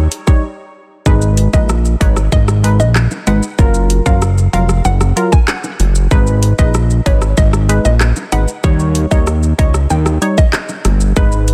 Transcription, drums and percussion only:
0.12 closed hi-hat medium
0.12 shaker medium
0.27 kick loud
0.27 shaker medium
1.06 kick loud
1.06 high bongo medium
1.06 shaker medium
1.22 shaker medium
1.37 closed hi-hat medium
1.37 shaker medium
1.54 kick loud
1.54 shaker medium
1.69 cross-stick loud
1.69 shaker medium
1.85 shaker soft
2.01 kick loud
2.01 closed hi-hat medium
2.01 high bongo medium
2.01 shaker medium
2.17 cross-stick medium
2.17 shaker medium
2.32 kick medium
2.32 high bongo medium
2.32 shaker medium
2.48 cross-stick medium
2.48 shaker medium
2.64 closed hi-hat medium
2.64 shaker medium
2.80 high bongo medium
2.80 shaker medium
2.95 cross-stick loud
2.95 clap loud
2.95 high bongo medium
2.95 shaker medium
3.11 high bongo medium
3.11 shaker medium
3.27 closed hi-hat medium
3.27 low bongo medium
3.27 shaker soft
3.43 shaker medium
3.59 kick loud
3.59 high bongo medium
3.59 shaker medium
3.74 shaker medium
3.90 closed hi-hat medium
3.90 shaker medium
4.06 kick medium
4.06 shaker medium
4.22 cross-stick medium
4.22 shaker medium
4.38 shaker soft
4.53 closed hi-hat medium
4.53 high bongo medium
4.53 shaker medium
4.69 cross-stick medium
4.69 shaker medium
4.85 high bongo medium
4.85 shaker medium
5.01 cross-stick medium
5.01 shaker medium
5.17 closed hi-hat medium
5.17 shaker medium
5.32 kick loud
5.32 high bongo medium
5.32 shaker medium
5.48 cross-stick loud
5.48 clap loud
5.48 high bongo medium
5.48 shaker medium
5.64 high bongo medium
5.64 shaker medium
5.80 closed hi-hat medium
5.80 low bongo medium
5.80 shaker soft
5.95 shaker medium
6.11 kick loud
6.11 high bongo medium
6.11 shaker medium
6.27 shaker medium
6.43 closed hi-hat medium
6.43 shaker medium
6.59 kick loud
6.59 shaker medium
6.74 cross-stick medium
6.74 shaker medium
6.90 shaker soft
7.06 kick medium
7.06 closed hi-hat medium
7.06 high bongo medium
7.06 shaker medium
7.22 cross-stick medium
7.22 shaker medium
7.37 kick loud
7.37 high bongo medium
7.37 shaker medium
7.53 cross-stick medium
7.53 shaker medium
7.69 closed hi-hat medium
7.69 shaker medium
7.85 high bongo medium
7.85 shaker medium
8.01 cross-stick loud
8.01 clap loud
8.01 high bongo medium
8.01 shaker medium
8.16 high bongo medium
8.16 shaker medium
8.32 closed hi-hat medium
8.32 low bongo medium
8.32 shaker soft
8.48 shaker medium
8.64 kick loud
8.64 high bongo medium
8.64 shaker medium
8.79 shaker medium
8.95 closed hi-hat medium
8.95 shaker medium
9.11 kick medium
9.11 shaker medium
9.27 cross-stick loud
9.27 shaker medium
9.43 shaker medium
9.59 kick loud
9.59 closed hi-hat medium
9.59 high bongo medium
9.59 shaker medium
9.74 cross-stick medium
9.74 shaker medium
9.90 high bongo medium
9.90 shaker medium
10.06 cross-stick medium
10.06 shaker medium
10.22 closed hi-hat medium
10.22 shaker medium
10.38 kick loud
10.38 high bongo medium
10.38 shaker medium
10.53 cross-stick loud
10.53 clap loud
10.53 high bongo medium
10.53 shaker medium
10.69 high bongo medium
10.69 shaker medium
10.85 cross-stick medium
10.85 closed hi-hat medium
10.85 low bongo medium
10.85 shaker soft
11.01 shaker medium
11.16 kick loud
11.16 high bongo medium
11.16 shaker medium
11.32 shaker medium
11.48 closed hi-hat medium
11.48 shaker medium

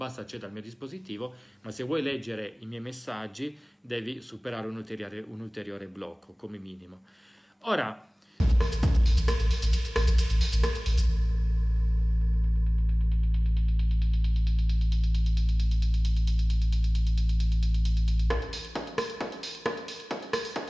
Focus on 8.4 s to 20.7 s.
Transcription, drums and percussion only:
8.50 closed hi-hat medium
8.50 shaker soft
8.60 cross-stick medium
8.60 open hi-hat loud
8.72 closed hi-hat medium
8.72 shaker medium
8.83 kick loud
8.83 closed hi-hat medium
8.83 ride medium
8.83 shaker medium
8.95 closed hi-hat medium
8.95 shaker soft
9.06 open hi-hat loud
9.17 closed hi-hat soft
9.17 shaker medium
9.28 cross-stick medium
9.28 closed hi-hat medium
9.28 ride medium
9.28 shaker medium
9.40 closed hi-hat medium
9.40 shaker soft
9.51 open hi-hat loud
9.62 open hi-hat medium
9.62 shaker medium
9.73 closed hi-hat medium
9.73 ride medium
9.73 shaker medium
9.85 closed hi-hat medium
9.85 shaker soft
9.96 cross-stick medium
9.96 open hi-hat loud
10.08 closed hi-hat medium
10.08 shaker medium
10.18 closed hi-hat medium
10.18 ride medium
10.18 shaker medium
10.30 closed hi-hat medium
10.30 shaker soft
10.41 open hi-hat loud
10.53 closed hi-hat medium
10.53 shaker medium
10.63 cross-stick medium
10.63 closed hi-hat medium
10.63 ride medium
10.63 shaker medium
10.75 closed hi-hat medium
10.75 shaker soft
10.86 open hi-hat loud
10.98 closed hi-hat medium
10.98 shaker medium
11.09 closed hi-hat medium
11.20 closed hi-hat medium
11.31 closed hi-hat medium
11.43 closed hi-hat medium
11.54 closed hi-hat medium
11.65 closed hi-hat medium
11.76 closed hi-hat medium
11.88 closed hi-hat medium
11.99 closed hi-hat medium
12.10 closed hi-hat medium
12.21 closed hi-hat medium
12.33 closed hi-hat medium
12.44 closed hi-hat medium
12.56 closed hi-hat medium
12.66 closed hi-hat medium
12.78 closed hi-hat medium
12.89 closed hi-hat medium
13.01 closed hi-hat medium
13.12 closed hi-hat medium
13.23 closed hi-hat medium
13.34 closed hi-hat medium
13.46 closed hi-hat medium
13.57 closed hi-hat medium
13.68 closed hi-hat medium
13.79 closed hi-hat medium
13.91 closed hi-hat medium
14.02 closed hi-hat medium
14.13 closed hi-hat medium
14.24 closed hi-hat medium
14.36 closed hi-hat medium
14.47 closed hi-hat medium
14.59 closed hi-hat medium
14.69 closed hi-hat medium
14.81 closed hi-hat medium
14.92 closed hi-hat medium
15.04 closed hi-hat medium
15.15 closed hi-hat medium
15.26 closed hi-hat medium
15.37 closed hi-hat medium
15.49 closed hi-hat medium
15.60 closed hi-hat medium
15.71 closed hi-hat medium
15.82 closed hi-hat medium
15.94 closed hi-hat medium
16.05 closed hi-hat medium
16.16 closed hi-hat medium
16.27 closed hi-hat medium
16.39 closed hi-hat medium
16.50 closed hi-hat medium
16.62 closed hi-hat medium
16.72 closed hi-hat medium
16.84 closed hi-hat soft
16.95 closed hi-hat medium
17.07 closed hi-hat soft
17.18 closed hi-hat medium
17.29 closed hi-hat medium
17.40 closed hi-hat medium
17.52 closed hi-hat medium
17.63 closed hi-hat medium
17.74 closed hi-hat soft
17.85 closed hi-hat medium
17.97 closed hi-hat soft
18.08 closed hi-hat medium
18.19 closed hi-hat soft
18.30 kick loud
18.30 cross-stick medium
18.30 closed hi-hat medium
18.42 closed hi-hat medium
18.53 open hi-hat loud
18.65 closed hi-hat medium
18.75 kick loud
18.75 closed hi-hat medium
18.87 closed hi-hat medium
18.98 cross-stick medium
18.98 open hi-hat loud
19.10 closed hi-hat medium
19.21 kick loud
19.21 closed hi-hat medium
19.32 closed hi-hat medium
19.43 open hi-hat loud
19.55 closed hi-hat medium
19.66 kick loud
19.66 cross-stick medium
19.66 closed hi-hat medium
19.77 closed hi-hat medium
19.88 open hi-hat loud
20.00 closed hi-hat medium
20.11 kick loud
20.11 closed hi-hat medium
20.22 closed hi-hat medium
20.33 cross-stick medium
20.33 open hi-hat loud
20.45 open hi-hat medium
20.56 kick loud
20.56 closed hi-hat medium

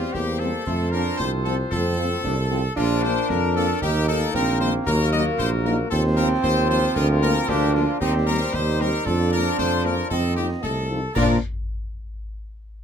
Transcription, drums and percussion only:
0.14 concert bass drum medium
0.14 snare medium
0.28 snare medium
0.41 snare medium
0.67 concert bass drum loud
0.67 snare medium
0.67 crash soft
0.93 snare medium
1.20 concert bass drum medium
1.20 snare medium
1.46 snare medium
1.72 concert bass drum medium
1.72 snare medium
2.25 concert bass drum medium
2.25 snare medium
2.77 concert bass drum loud
2.77 snare medium
2.77 crash medium
3.03 snare medium
3.29 concert bass drum medium
3.29 snare medium
3.56 snare medium
3.82 concert bass drum medium
3.82 snare medium
4.34 concert bass drum medium
4.34 snare medium
4.47 snare medium
4.61 snare medium
4.87 concert bass drum loud
4.87 snare medium
4.87 crash soft
5.13 snare medium
5.39 concert bass drum medium
5.39 snare medium
5.65 snare medium
5.92 concert bass drum medium
5.92 snare medium
6.44 concert bass drum medium
6.44 snare medium
6.57 snare medium
6.70 snare medium
6.96 concert bass drum medium
6.96 snare medium
6.96 crash soft
7.22 snare medium
7.48 concert bass drum loud
7.48 snare medium
7.75 snare medium
8.01 concert bass drum loud
8.01 snare medium
8.54 concert bass drum medium
8.54 snare medium
8.67 snare medium
8.80 snare medium
9.06 concert bass drum loud
9.06 snare medium
9.06 crash soft
9.32 snare medium
9.58 concert bass drum medium
9.58 snare medium
9.85 snare medium
10.11 concert bass drum medium
10.11 snare medium
10.63 concert bass drum medium
10.63 snare medium
11.16 concert bass drum loud
11.16 snare loud
11.16 crash medium

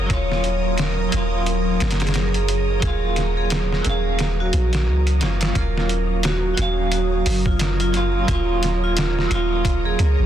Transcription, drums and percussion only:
0.10 kick loud
0.10 closed hi-hat medium
0.32 snare soft
0.44 closed hi-hat medium
0.78 snare loud
0.78 closed hi-hat medium
1.12 closed hi-hat medium
1.46 closed hi-hat medium
1.80 snare medium
1.80 closed hi-hat medium
1.91 snare medium
1.91 closed hi-hat medium
2.00 snare medium
2.00 closed hi-hat medium
2.07 snare medium
2.07 closed hi-hat medium
2.14 snare loud
2.14 closed hi-hat medium
2.34 closed hi-hat soft
2.48 closed hi-hat medium
2.82 kick loud
2.82 closed hi-hat medium
3.16 snare soft
3.16 closed hi-hat medium
3.50 snare loud
3.50 closed hi-hat medium
3.72 snare soft
3.85 closed hi-hat medium
4.19 snare loud
4.19 closed hi-hat medium
4.53 closed hi-hat medium
4.73 snare loud
4.73 closed hi-hat medium
5.07 closed hi-hat medium
5.21 snare loud
5.21 closed hi-hat medium
5.41 snare loud
5.41 closed hi-hat medium
5.55 kick loud
5.55 closed hi-hat medium
5.77 snare medium
5.89 closed hi-hat medium
6.23 snare loud
6.23 closed hi-hat medium
6.57 closed hi-hat medium
6.92 closed hi-hat medium
7.26 open hi-hat medium
7.46 kick loud
7.59 snare loud
7.59 closed hi-hat medium
7.80 closed hi-hat soft
7.94 closed hi-hat medium
8.28 kick loud
8.28 closed hi-hat medium
8.63 snare soft
8.63 closed hi-hat medium
8.97 snare loud
8.97 closed hi-hat medium
9.19 snare soft
9.31 closed hi-hat medium
9.65 kick loud
9.65 closed hi-hat medium
9.99 closed hi-hat medium

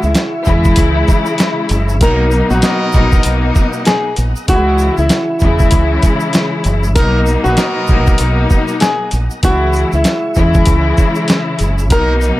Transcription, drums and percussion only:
0.03 shaker soft
0.15 snare loud
0.15 closed hi-hat medium
0.15 shaker medium
0.45 shaker medium
0.47 kick medium
0.47 shaker medium
0.65 kick medium
0.65 shaker medium
0.76 kick loud
0.76 closed hi-hat loud
0.76 shaker medium
1.08 kick loud
1.08 shaker medium
1.26 shaker soft
1.38 snare loud
1.38 closed hi-hat medium
1.38 shaker medium
1.69 closed hi-hat medium
1.69 shaker soft
1.71 shaker soft
1.89 shaker soft
2.01 kick loud
2.01 closed hi-hat loud
2.01 shaker medium
2.31 shaker medium
2.33 shaker soft
2.50 shaker soft
2.62 snare loud
2.62 closed hi-hat medium
2.62 shaker medium
2.92 shaker medium
2.94 kick medium
2.94 shaker medium
3.12 kick medium
3.12 shaker medium
3.23 closed hi-hat loud
3.23 shaker medium
3.55 kick loud
3.55 shaker medium
3.73 shaker soft
3.85 snare loud
3.85 closed hi-hat medium
3.85 shaker medium
4.16 closed hi-hat medium
4.16 shaker soft
4.18 shaker soft
4.36 shaker soft
4.48 kick loud
4.48 closed hi-hat loud
4.48 shaker medium
4.78 shaker medium
4.81 shaker medium
4.97 shaker soft
5.09 snare loud
5.09 closed hi-hat medium
5.09 shaker medium
5.40 shaker medium
5.42 kick medium
5.42 shaker medium
5.59 kick medium
5.59 shaker medium
5.71 kick loud
5.71 closed hi-hat loud
5.71 shaker medium
6.02 kick loud
6.02 closed hi-hat medium
6.02 shaker medium
6.20 shaker medium
6.33 snare loud
6.33 closed hi-hat medium
6.33 shaker medium
6.64 closed hi-hat soft
6.64 shaker medium
6.66 shaker soft
6.83 shaker soft
6.96 kick loud
6.96 closed hi-hat loud
6.96 shaker medium
7.26 shaker medium
7.28 shaker soft
7.45 shaker soft
7.57 snare loud
7.57 closed hi-hat medium
7.57 shaker medium
7.87 shaker medium
7.89 kick medium
7.89 shaker medium
8.07 kick medium
8.07 shaker medium
8.18 closed hi-hat loud
8.18 shaker medium
8.50 kick loud
8.50 shaker medium
8.68 shaker medium
8.80 snare loud
8.80 closed hi-hat medium
8.80 shaker medium
9.11 closed hi-hat soft
9.11 shaker medium
9.13 shaker soft
9.31 shaker soft
9.43 kick loud
9.43 closed hi-hat loud
9.43 shaker medium
9.73 shaker medium
9.76 shaker soft
9.92 shaker soft
10.04 snare loud
10.04 closed hi-hat medium
10.04 shaker medium
10.35 shaker medium
10.37 kick medium
10.37 shaker medium
10.54 kick medium
10.54 shaker medium
10.66 kick loud
10.66 closed hi-hat loud
10.66 shaker medium
10.97 kick loud
10.97 shaker medium
11.15 shaker medium
11.28 snare loud
11.28 closed hi-hat medium
11.28 shaker medium
11.59 closed hi-hat medium
11.59 shaker medium
11.61 shaker soft
11.78 shaker medium
11.90 kick loud
11.90 closed hi-hat loud
11.90 shaker medium
12.21 shaker medium
12.23 shaker soft

